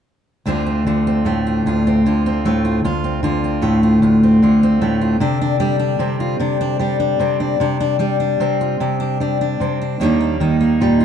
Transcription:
0.46 D2 D3 A3 C4 F4
0.66 C4
0.87 D3 F4
1.07 C4
1.25 A2 A3
1.47 F4
1.66 D2 F4
1.87 C4
2.06 D3 F4
2.26 C4
2.45 A2 A3
2.65 F4
2.84 D2 F4
3.04 C4
3.23 D3 F4
3.44 C4
3.62 A2 A3
3.83 F4
4.02 D2 F4
4.23 C4
4.42 D3 F4
4.63 C4
4.81 A2 A3
5.01 F4
5.20 C3 D4
5.41 D4
5.60 G3 D4
5.79 D4
5.99 C3 C4
6.20 F4
6.40 C3 D4
6.61 D4
6.79 G3 D4
7.00 D4
7.19 C3 C4
7.40 D4
7.60 C3 D4
7.80 D4
7.99 G3 D4
8.20 D4
8.40 C3 C4
8.61 F4
8.80 C3 D4
9.00 D4
9.20 G3 D4
9.41 D4
9.60 C3 C4
9.82 D4
10.00 D#2 D#3 G3 A#3 D4
10.20 A#3
10.40 D#3 D#4
10.60 A#3
10.81 A#2 G3
11.00 F4

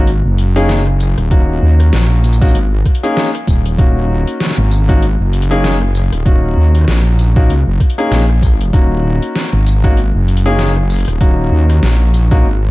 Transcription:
Already playing: G#1
0.07 closed hi-hat
0.25 F#1
0.38 closed hi-hat
0.56 A#3 C#4 D#4 G#4, closed hi-hat
0.69 snare, closed hi-hat
0.87 cross-stick
1.00 closed hi-hat, tambourine
1.18 D#1, cross-stick, closed hi-hat
1.31 A#3 C#4 D#4 F#4, kick, closed hi-hat
1.62 D#2
1.80 cross-stick, closed hi-hat
1.93 A#1, snare, closed hi-hat
2.24 closed hi-hat, tambourine
2.33 tambourine
2.41 A#3 C#4 D#4 F#4, kick, closed hi-hat, tambourine
2.48 tambourine
2.55 G#1, closed hi-hat
2.86 kick, cross-stick, closed hi-hat
2.95 closed hi-hat
3.03 A#3 C#4 D#4 G#4, closed hi-hat
3.17 snare
3.35 cross-stick, closed hi-hat
3.47 D#1, kick, closed hi-hat, tambourine
3.66 closed hi-hat
3.78 D#1 A#3 C#4 D#4 F#4, kick, closed hi-hat
4.27 closed hi-hat
4.40 snare, closed hi-hat
4.46 snare
4.51 snare
4.58 G#1
4.71 tambourine
4.89 A#3 C#4 D#4 F#4, kick, closed hi-hat
5.02 closed hi-hat
5.20 F#1
5.33 closed hi-hat
5.42 closed hi-hat
5.51 A#3 C#4 D#4 G#4, closed hi-hat
5.64 snare, closed hi-hat
5.82 cross-stick
5.95 closed hi-hat, tambourine
6.12 D#1, cross-stick, closed hi-hat
6.26 A#3 C#4 D#4 F#4, kick, closed hi-hat
6.57 D#2
6.75 cross-stick, closed hi-hat
6.78 cross-stick
6.81 cross-stick
6.84 A#1, cross-stick, snare, closed hi-hat
7.19 closed hi-hat, tambourine
7.36 A#3 C#4 D#4 F#4, kick
7.49 C#2, closed hi-hat
7.67 F#1
7.80 kick, cross-stick, closed hi-hat
7.90 closed hi-hat
7.98 A#3 C#4 D#4 G#4, closed hi-hat
8.11 A#1, snare, closed hi-hat
8.29 cross-stick
8.42 kick, closed hi-hat, tambourine
8.61 closed hi-hat
8.73 D#1 A#3 C#4 D#4 F#4, kick, closed hi-hat
9.22 closed hi-hat
9.36 snare, closed hi-hat
9.53 G#1
9.66 closed hi-hat, tambourine
9.84 A#3 C#4 D#4 F#4, kick, closed hi-hat
9.97 closed hi-hat
10.15 F#1
10.28 closed hi-hat
10.37 closed hi-hat
10.46 A#3 C#4 D#4 G#4, closed hi-hat
10.59 snare, closed hi-hat
10.77 cross-stick
10.90 closed hi-hat, tambourine
10.93 closed hi-hat
10.96 closed hi-hat
10.99 closed hi-hat
11.05 D#1, cross-stick, closed hi-hat
11.08 closed hi-hat
11.21 A#3 C#4 D#4 F#4, kick, closed hi-hat
11.52 D#2
11.70 cross-stick, closed hi-hat
11.83 A#1, snare, closed hi-hat
12.14 closed hi-hat, tambourine
12.31 A#3 C#4 D#4 F#4, kick, closed hi-hat
12.44 G#1

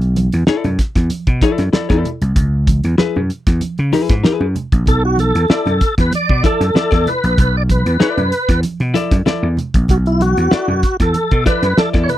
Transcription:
Already playing: B1
0.01 closed hi-hat
0.16 closed hi-hat, high conga
0.32 E2, closed hi-hat
0.47 E4 A4 D5, muted slap bass stroke, snare, muted conga
0.64 F#2, closed hi-hat, low conga
0.79 kick, snare, closed hi-hat
0.95 E2, kick, snare, closed hi-hat
1.10 muted slap bass stroke, closed hi-hat, high conga
1.27 B2, kick, closed hi-hat, muted conga
1.41 E4 A4 D5, kick, snare, closed hi-hat, high conga
1.58 F#2, snare, closed hi-hat
1.73 E4 A4 D5, muted slap bass stroke, snare, high conga
1.89 E2 E4 A4 D5, kick, snare, closed hi-hat, muted conga
2.05 closed hi-hat, low conga
2.21 C2, closed hi-hat
2.36 C#2, kick, closed hi-hat, low conga
2.67 kick, closed hi-hat, high conga
2.84 E2, closed hi-hat
2.98 E4 G#4 B4, muted slap bass stroke, snare, muted conga, high conga
3.16 F#2, low conga
3.30 closed hi-hat
3.47 E2, kick, snare, closed hi-hat
3.61 muted slap bass stroke, closed hi-hat, muted conga, high conga
3.78 C#3, closed hi-hat, muted conga
3.92 E4 G#4 B4, snare, open hi-hat, high conga
4.09 G#2, kick, snare, closed hi-hat
4.23 E4 G#4 B4, muted slap bass stroke, snare, high conga
4.40 F#2, muted conga
4.55 closed hi-hat, low conga
4.72 A#1, kick, closed hi-hat
4.86 B1 A4, kick, closed hi-hat, muted conga, low conga
5.05 F#4
5.17 A4, closed hi-hat, high conga
5.35 E2, closed hi-hat
5.48 E4 A4 D5, muted slap bass stroke, snare, muted conga
5.66 F#2, closed hi-hat, muted conga, low conga
5.81 kick, snare, closed hi-hat
5.98 E2 B4, kick, snare, closed hi-hat
6.12 D5, muted slap bass stroke, closed hi-hat, muted conga, high conga
6.29 B2, kick
6.43 E4 A4 D5, kick, snare, closed hi-hat, high conga
6.60 F#2, snare, closed hi-hat
6.74 E4 A4 D5, muted slap bass stroke, snare, high conga
6.91 E2 E4 A4 D5, kick, snare, closed hi-hat
7.06 B4, closed hi-hat, low conga
7.24 A#1, closed hi-hat
7.37 B1 B4, kick, closed hi-hat, muted conga, low conga
7.57 D5
7.69 B4, kick, closed hi-hat, high conga
7.86 E2, closed hi-hat
8.00 E4 A4 D5, muted slap bass stroke, snare
8.17 F#2, closed hi-hat, muted conga, low conga
8.32 closed hi-hat
8.49 E2, kick, snare, closed hi-hat
8.63 muted slap bass stroke, closed hi-hat, muted conga, high conga
8.80 B2, closed hi-hat
8.94 E4 A4 D5, snare, closed hi-hat, high conga
9.11 F#2, kick, snare, closed hi-hat
9.26 E4 A4 D5, muted slap bass stroke, snare, muted conga, high conga
9.43 E2
9.57 closed hi-hat, low conga
9.74 A#1, kick, closed hi-hat
9.88 B1 F#4, kick, closed hi-hat, muted conga, low conga
10.06 E4, closed hi-hat
10.20 F#4, closed hi-hat, high conga
10.37 E2, closed hi-hat
10.51 E4 A4 D5, muted slap bass stroke, snare
10.68 F#2, low conga
10.83 kick, snare, closed hi-hat
11.00 E2 A4, kick, snare, closed hi-hat
11.14 muted slap bass stroke, closed hi-hat, high conga
11.31 B2, kick, closed hi-hat
11.45 E4 A4 B4 D5, kick, snare, closed hi-hat, high conga
11.62 F#2, snare, closed hi-hat
11.78 E4 A4 D5, muted slap bass stroke, snare, muted conga, high conga
11.93 E2 E4 A4 D5, kick, snare, muted conga
12.04 C#5
12.08 B4, closed hi-hat, low conga

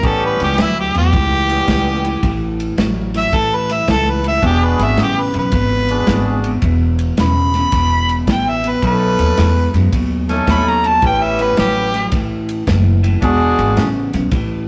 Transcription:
0.03 A1 A2 E3 G3 B3 C#4 G4 A4, kick, ride
0.26 B4
0.40 C#2 G4, snare, ride
0.58 D2 A2 F#3 E4, snare, ride
0.80 G4
0.95 E2 A2 F#3 G4, ride
1.13 C#2 A2 E3, kick, ride
1.48 G3 B3 C#4 G4, snare, ride
1.68 C#2 A2 E3, kick, snare, ride
2.05 A2 E3, ride
2.23 A1 A2 E3, kick, ride
2.60 ride
2.78 A1 A2 F#3, snare, ride
3.14 A2 F#3 E5, snare, ride
3.33 A1 A2 E3 A4, kick, snare, ride
3.55 B4
3.69 E5, snare, ride
3.88 C#2 A2 E3 A4, kick, snare, ride
4.10 B4
4.24 A2 E3 E5, ride
4.41 E1 E2 B2 G#3 D4 F#4 G#4, kick, ride
4.46 G4
4.65 B4
4.79 G#1, snare, ride
4.84 E5
4.97 A1 E2 C#3, snare, ride
5.02 G4
5.21 B4
5.34 B1 E2 C#3, ride
5.39 B4
5.52 G#1 E2 B2, kick, snare, ride
5.88 G#3 D4 F#4 G#4, ride
6.07 G#1 E2 B2, kick, snare, ride
6.44 E2 B2, ride
6.62 E1 E2 B2, kick, ride
6.99 ride
7.17 E1 E2 C#3 B5, snare, ride
7.54 E2 C#3, snare, ride
7.72 E1 E2 B2, kick, snare, ride
8.09 ride
8.27 A1 E2 B2, kick, snare, ride
8.32 G5
8.50 E5
8.64 E2 B2, ride
8.68 B4
8.82 B1 B2 F#3 A3 C#4 D#4 A4, kick, ride
8.87 B4
9.19 D#2, snare, ride
9.37 E2 B2 G#3, snare, ride
9.74 F#2 B2 G#3, snare, ride
9.93 D#2 B2 F#3, kick, ride
10.28 A3 C#4 D#4 A4, snare, ride
10.47 D#2 B2 F#3 B5, kick, snare, ride
10.69 A#5
10.84 B2 F#3 A5, ride
11.02 A1 A2 E3 B3 C#4 G4 B4, kick, ride
11.06 G5
11.23 E5
11.39 B4, snare, ride
11.57 A1 A2 F#3 G4, snare, ride
11.94 A2 F#3, snare, ride
12.12 A1 A2 E3, kick, snare, ride
12.49 ride
12.67 F#1 A2 E3, kick, snare, ride
13.03 A2 E3, ride
13.21 E1 E2 B2 G#3 D4 F#4 G#4, kick, ride
13.59 G#1, ride
13.77 A1 E2 C#3, snare, ride
14.13 B1 E2 C#3, snare, ride
14.31 A1 A2 E3, kick, snare, ride

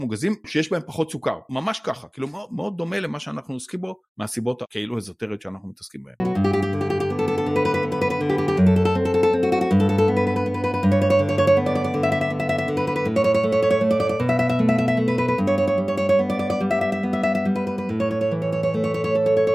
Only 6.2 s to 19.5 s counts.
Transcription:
Already playing: B2 F#3
6.25 F#4
6.35 G2
6.44 G4
6.53 G4
6.62 G4
6.73 D3
6.81 G4
6.90 G4
7.00 G4
7.10 B3
7.19 A4
7.28 A4
7.38 A4
7.46 D3
7.56 B4
7.65 B4
7.74 B4
7.83 B3
7.92 B4
8.01 B4
8.10 B4
8.21 D3
8.29 G4
8.38 G4
8.48 G4
8.57 F#2
8.66 A4
8.76 A4
8.85 A4
8.95 C4
9.05 A4
9.14 A4
9.23 A4
9.33 C4
9.43 F#4
9.52 F#4
9.61 F#4
9.71 G2
9.80 A4
9.89 A4
9.98 A4
10.08 B3
10.17 B4
10.27 B4
10.36 B4
10.46 B3
10.54 B4
10.64 B4
10.74 B4
10.83 G2
10.91 C#5
11.02 C#5
11.10 C#5
11.19 D3
11.29 C#5
11.38 C#5
11.47 C#5
11.57 B3
11.66 D5
11.75 D5
11.84 D5
11.94 D3
12.03 E5
12.12 E5
12.21 E5
12.30 B3
12.40 E5
12.49 E5
12.58 E5
12.68 D3
12.77 B4
12.87 B4
12.96 B4
13.05 A2
13.16 C#5
13.24 C#5
13.34 C#5
13.43 A3
13.52 C#5
13.62 C#5
13.71 C#5
13.81 A3
13.91 D5
14.00 D5
14.09 D5
14.20 B2
14.29 E5
14.39 E5
14.49 E5
14.59 A3
14.69 E5
14.78 E5
14.88 E5
14.97 A3
15.08 B4
15.18 B4
15.28 B4
15.38 G2
15.47 C#5
15.58 C#5
15.67 C#5
15.78 G3
15.88 C#5
15.97 C#5
16.09 C#5
16.19 B3
16.30 D5
16.39 D5
16.50 D5
16.60 G3
16.71 E5
16.81 E5
16.92 E5
17.03 B3
17.13 E5
17.23 E5
17.35 E5
17.45 G3
17.55 B4
17.67 B4
17.78 B4
17.89 A2
18.00 C#5
18.11 C#5
18.21 C#5
18.31 E3
18.42 C#5
18.52 C#5
18.63 C#5
18.74 A3
18.84 C#5
18.94 C#5
19.04 C#5
19.15 A4
19.26 C#5
19.37 C#5
19.47 C#5

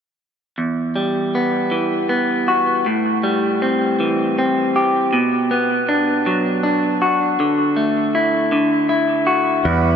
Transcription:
0.58 E2
0.96 G3
1.35 B3
1.71 E3
2.09 B3
2.48 F#4
2.86 A2
3.23 G3
3.62 C4
4.00 E3
4.38 C4
4.76 G4
5.13 B2
5.51 B3
5.89 D4
6.26 F#3
6.63 D4
7.02 F#4
7.40 D3
7.76 A3
8.15 E4
8.52 D3
8.89 E4
9.27 F#4
9.64 E2 G3 E4 B4 F#5

